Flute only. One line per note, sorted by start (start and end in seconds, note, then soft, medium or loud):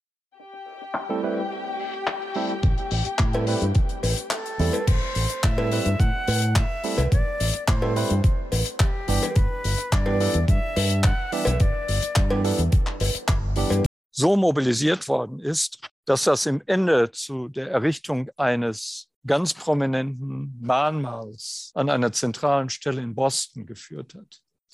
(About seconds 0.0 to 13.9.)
4.32 4.90 A4 medium
4.88 5.45 C5 loud
5.44 6.01 E5 loud
6.00 6.58 F#5 loud
6.56 7.11 E5 loud
7.12 7.64 D5 loud
7.68 8.49 C5 medium
8.80 9.37 G4 medium
9.36 9.94 B4 medium
9.92 10.48 D5 loud
10.48 11.06 E5 loud
11.04 11.34 F#5 loud
11.33 11.63 E5 loud
11.61 12.45 D5 loud